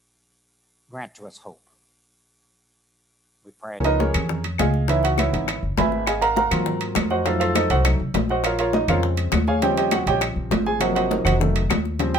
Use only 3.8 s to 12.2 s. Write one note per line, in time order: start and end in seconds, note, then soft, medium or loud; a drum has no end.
3.80 4.09 C#2 medium
3.80 4.12 F3 medium
3.80 4.12 A#3 soft
3.80 4.13 B3 soft
3.84 4.00 D#4 medium
3.84 3.99 A#4 medium
3.84 4.00 B4 medium
3.84 4.00 D#5 loud
3.84 high bongo soft
3.84 high conga soft
3.84 high timbale medium
3.99 4.42 C#4 medium
3.99 4.41 G#4 medium
3.99 4.42 A#4 medium
3.99 4.41 C#5 medium
3.99 high bongo medium
3.99 high conga medium
3.99 low timbale medium
4.14 4.56 F2 medium
4.14 low conga medium
4.14 high timbale medium
4.14 claves medium
4.29 high bongo medium
4.29 high conga soft
4.29 low conga medium
4.44 high bongo soft
4.44 high conga soft
4.44 high timbale medium
4.58 5.28 C#2 medium
4.58 4.87 G#4 medium
4.58 4.87 D#5 medium
4.58 4.87 F5 medium
4.58 4.87 G#5 medium
4.58 high bongo medium
4.58 low bongo medium
4.58 high conga medium
4.58 high timbale medium
4.58 low timbale medium
4.58 claves medium
4.74 high bongo soft
4.88 5.31 E3 medium
4.88 5.31 B3 soft
4.88 5.31 D#4 medium
4.88 5.03 E4 medium
4.88 5.04 B4 medium
4.88 5.04 C#5 medium
4.88 5.03 E5 medium
4.88 high bongo medium
4.88 high timbale medium
5.03 5.19 F#4 medium
5.03 5.18 F#5 medium
5.03 high bongo soft
5.03 high conga soft
5.03 high timbale medium
5.18 5.60 E4 medium
5.18 5.60 B4 medium
5.18 5.60 C#5 medium
5.18 5.60 E5 medium
5.18 high bongo medium
5.18 high conga medium
5.18 high timbale medium
5.18 low timbale medium
5.18 claves medium
5.32 5.61 G#1 medium
5.32 5.46 E3 soft
5.32 5.46 B3 soft
5.32 5.47 D#4 medium
5.32 high conga soft
5.32 high timbale medium
5.48 high bongo medium
5.48 high conga soft
5.48 high timbale medium
5.48 claves medium
5.63 5.77 F#1 medium
5.63 high conga soft
5.77 6.46 G#1 medium
5.77 6.06 B4 medium
5.77 6.06 E5 medium
5.77 6.06 G#5 medium
5.77 6.06 B5 medium
5.77 high bongo medium
5.77 low bongo medium
5.77 high conga medium
5.77 high timbale medium
5.77 low timbale medium
5.92 high bongo soft
6.07 6.22 G#4 medium
6.07 6.22 D#5 medium
6.07 6.20 F5 medium
6.07 6.22 G#5 medium
6.07 high bongo medium
6.07 high conga soft
6.07 high timbale medium
6.07 claves medium
6.21 6.35 A#4 medium
6.21 6.35 F5 medium
6.21 6.36 F#5 medium
6.21 6.35 A#5 loud
6.21 high bongo soft
6.21 high conga soft
6.21 high timbale medium
6.36 6.78 A#4 medium
6.36 6.78 F5 medium
6.36 6.78 F#5 medium
6.36 6.78 A#5 medium
6.36 high bongo medium
6.36 high conga medium
6.36 low timbale medium
6.51 6.93 G#2 medium
6.51 7.22 F#3 medium
6.51 7.22 A#3 soft
6.51 7.22 C4 soft
6.51 7.22 F4 medium
6.51 low conga medium
6.51 high timbale medium
6.51 claves medium
6.66 high bongo medium
6.66 high conga soft
6.66 low conga medium
6.81 high bongo soft
6.81 high conga soft
6.81 high timbale medium
6.95 7.65 F2 medium
6.95 high bongo medium
6.95 low bongo medium
6.95 high conga medium
6.95 high timbale medium
6.95 low timbale medium
6.95 claves medium
7.10 7.25 F#4 medium
7.10 7.25 C5 medium
7.10 7.25 D#5 medium
7.10 7.25 F#5 medium
7.10 high bongo soft
7.25 7.83 F#3 medium
7.25 7.83 A3 medium
7.25 7.55 D#4 medium
7.25 7.39 F4 medium
7.25 7.39 A4 medium
7.25 7.39 C5 medium
7.25 7.38 F5 medium
7.25 high bongo medium
7.25 high timbale medium
7.40 7.55 F4 medium
7.40 7.55 A4 medium
7.40 7.54 C5 medium
7.40 7.55 F5 medium
7.40 high bongo soft
7.40 high conga soft
7.40 high timbale medium
7.55 7.70 D#4 medium
7.55 7.70 A4 medium
7.55 7.70 C5 medium
7.55 7.69 D#5 medium
7.55 high bongo medium
7.55 high conga medium
7.55 high timbale medium
7.55 low timbale medium
7.55 claves medium
7.70 7.98 C2 medium
7.70 7.85 F#4 medium
7.70 7.85 C5 medium
7.70 7.85 D#5 medium
7.70 7.85 F#5 loud
7.70 high conga soft
7.70 high timbale medium
7.84 7.98 F#3 soft
7.84 7.98 A3 soft
7.84 7.98 D#4 medium
7.84 high bongo medium
7.84 high conga soft
7.84 high timbale medium
7.84 claves medium
7.99 8.14 C2 medium
7.99 high conga soft
8.14 8.83 A#1 medium
8.14 high bongo medium
8.14 low bongo medium
8.14 high conga medium
8.14 high timbale medium
8.14 low timbale medium
8.29 8.45 F#4 medium
8.29 8.45 C5 medium
8.29 8.45 D#5 medium
8.29 8.44 F#5 medium
8.29 high bongo soft
8.29 high conga medium
8.44 8.59 F4 medium
8.44 8.58 A#4 medium
8.44 8.58 C#5 medium
8.44 8.58 F5 medium
8.44 high bongo medium
8.44 high conga soft
8.44 high timbale medium
8.44 claves medium
8.59 8.74 F4 medium
8.59 8.74 A#4 medium
8.59 8.74 C#5 medium
8.59 8.74 F5 medium
8.59 high bongo soft
8.59 high conga soft
8.59 high timbale medium
8.73 8.89 D#4 medium
8.73 8.88 D#5 medium
8.73 high bongo medium
8.73 high conga loud
8.73 low timbale medium
8.88 9.30 F2 medium
8.88 9.31 C#3 medium
8.88 9.31 G#3 soft
8.88 9.31 C4 medium
8.88 9.04 F4 medium
8.88 9.04 A#4 medium
8.88 9.03 C#5 medium
8.88 9.03 F5 medium
8.88 low conga medium
8.88 high timbale medium
8.88 claves medium
9.03 high bongo medium
9.03 high conga soft
9.17 high bongo soft
9.17 high conga soft
9.17 high timbale medium
9.32 10.01 D#2 medium
9.32 high bongo medium
9.32 low bongo medium
9.32 high conga medium
9.32 high timbale medium
9.32 low timbale medium
9.32 claves medium
9.47 9.63 G#4 medium
9.47 9.62 C#5 medium
9.47 9.62 F5 medium
9.47 9.62 G#5 loud
9.47 high bongo soft
9.47 high conga medium
9.62 10.77 C#3 medium
9.62 10.77 F3 medium
9.62 10.77 G3 medium
9.62 10.77 C4 medium
9.62 9.76 G4 medium
9.62 9.76 C#5 medium
9.62 9.76 D#5 medium
9.62 9.76 G5 medium
9.62 high bongo medium
9.62 high conga soft
9.62 high timbale medium
9.77 9.92 G4 medium
9.77 9.92 C#5 medium
9.77 9.92 D#5 medium
9.77 9.92 G5 medium
9.77 high bongo soft
9.77 high timbale medium
9.91 10.07 F#4 medium
9.91 10.07 F#5 medium
9.91 high bongo medium
9.91 high conga medium
9.91 high timbale medium
9.91 low timbale medium
9.91 claves medium
10.07 10.34 A#1 medium
10.07 10.22 G4 medium
10.07 10.22 C#5 medium
10.07 10.22 D#5 medium
10.07 10.22 G5 medium
10.07 high conga soft
10.07 high timbale medium
10.21 high bongo medium
10.21 high conga soft
10.21 high timbale medium
10.21 claves medium
10.36 10.50 A#1 medium
10.36 high conga soft
10.51 11.20 G#1 medium
10.51 high bongo medium
10.51 low bongo medium
10.51 high conga medium
10.51 high timbale medium
10.51 low timbale medium
10.66 10.81 G#4 medium
10.66 10.81 G#5 loud
10.66 high bongo soft
10.80 11.37 C3 medium
10.80 11.37 F3 soft
10.80 11.37 F#3 medium
10.80 11.37 A#3 medium
10.80 10.94 F#4 medium
10.80 10.94 C5 medium
10.80 10.95 D#5 medium
10.80 10.94 F#5 medium
10.80 high bongo medium
10.80 high conga soft
10.80 high timbale medium
10.80 claves medium
10.95 11.10 F#4 medium
10.95 11.10 C5 medium
10.95 11.10 D#5 medium
10.95 11.10 F#5 medium
10.95 high bongo soft
10.95 high timbale medium
11.11 11.26 D#4 soft
11.11 11.25 A#4 soft
11.11 11.24 C5 soft
11.11 11.24 D#5 medium
11.11 high bongo medium
11.11 high conga medium
11.11 low timbale medium
11.25 11.67 F1 medium
11.25 11.34 F#4 medium
11.25 11.34 C5 medium
11.25 11.34 D#5 medium
11.25 11.34 F#5 medium
11.25 low conga medium
11.25 high timbale medium
11.25 claves medium
11.40 11.60 D#3 medium
11.40 11.60 F#3 medium
11.40 11.60 A3 medium
11.40 high bongo medium
11.40 high conga soft
11.40 low conga medium
11.55 high bongo soft
11.55 high conga soft
11.55 high timbale medium
11.70 12.18 D#2 medium
11.70 high bongo medium
11.70 low bongo medium
11.70 high conga medium
11.70 high timbale medium
11.70 low timbale medium
11.70 claves medium
11.85 high bongo soft
11.99 12.18 C#3 medium
11.99 12.18 F3 medium
11.99 12.18 G3 medium
11.99 12.18 C4 medium
11.99 high bongo medium
11.99 high conga soft
11.99 high timbale medium
12.14 12.18 G5 loud
12.14 high conga soft
12.14 high timbale medium